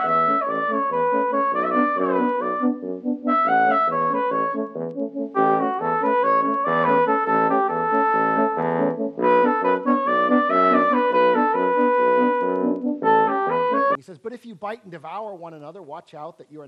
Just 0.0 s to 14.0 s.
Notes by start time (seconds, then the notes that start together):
0.03 E2 E5
0.27 A3 C#4
0.42 C#5
0.46 A1 D5
0.69 A3 C#4 C#5
0.89 E2 B4
1.13 A3 C#4
1.31 A3 C#4 C#5
1.52 B1 D5
1.64 E5
1.70 B3 D5
1.75 D4
1.96 F#2 B4
2.18 B3 D4
2.39 B1 D5
2.61 B3 D4
2.82 F#2
3.03 B3 D4
3.23 B3 D4
3.27 E5
3.44 A1 F#5
3.66 A3 C#4
3.71 E5
3.87 E2
3.91 C#5
4.10 A3 C#4
4.14 B4
4.30 A1 C#5
4.54 A3 C#4
4.75 E2
4.96 A3 C#4
5.15 A3 C#4
5.35 A1 G4
5.59 A3 C#4 F#4
5.79 E2 A4
6.02 A3 C#4 B4
6.22 A1 C#5
6.43 A3 C#4 C#5
6.64 E2 D5
6.84 A3 C#4 B4
7.06 A3 C#4 A4
7.26 A1 A4
7.49 A3 C#4 G4
7.69 E2 A4
7.92 A3 C#4
8.13 A1
8.36 A3 C#4
8.57 E2
8.79 A3 C#4
8.98 A3 C#4
9.17 B1
9.22 B4
9.41 B3 D4
9.45 A4
9.61 F#2 B4
9.85 B3 D4 C#5
10.06 B1 D5
10.29 B3 D4 D5
10.49 F#2 E5
10.70 B3 D4
10.74 D5
10.89 B3 D4
10.94 B4
11.10 B1 B4
11.33 B3 D4 A4
11.54 F#2 B4
11.76 B3 D4
11.98 B1
12.18 B3 D4
12.41 F#2
12.60 B3 D4
12.81 B3 D4
13.01 A1 A4
13.25 A3 C#4 G4
13.46 E2
13.50 B4
13.70 A3 C#4 C#5
13.89 A1 D5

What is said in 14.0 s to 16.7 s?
He says, But if you bite and devour one another, watch out that you are